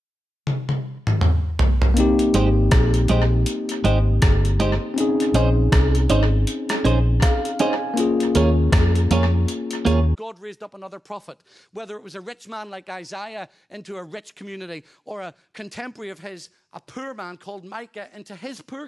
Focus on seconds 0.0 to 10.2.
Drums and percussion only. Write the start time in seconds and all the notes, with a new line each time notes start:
0.47 high tom
0.69 high tom
1.07 mid tom
1.21 mid tom
1.59 floor tom
1.82 floor tom
1.97 closed hi-hat
2.19 closed hi-hat
2.34 closed hi-hat
2.71 kick, cross-stick, closed hi-hat
2.94 closed hi-hat
3.08 closed hi-hat
3.46 closed hi-hat
3.69 closed hi-hat
3.85 closed hi-hat
4.22 kick, cross-stick, closed hi-hat
4.45 closed hi-hat
4.60 closed hi-hat
4.98 closed hi-hat
5.20 closed hi-hat
5.34 closed hi-hat
5.72 kick, cross-stick, closed hi-hat
5.95 closed hi-hat
6.10 closed hi-hat
6.47 closed hi-hat
6.69 cross-stick, closed hi-hat
6.85 closed hi-hat
7.22 kick, cross-stick, closed hi-hat
7.45 closed hi-hat
7.59 closed hi-hat
7.97 closed hi-hat
8.20 closed hi-hat
8.35 closed hi-hat
8.72 kick, cross-stick, closed hi-hat
8.95 closed hi-hat
9.11 closed hi-hat
9.48 closed hi-hat
9.71 closed hi-hat
9.86 closed hi-hat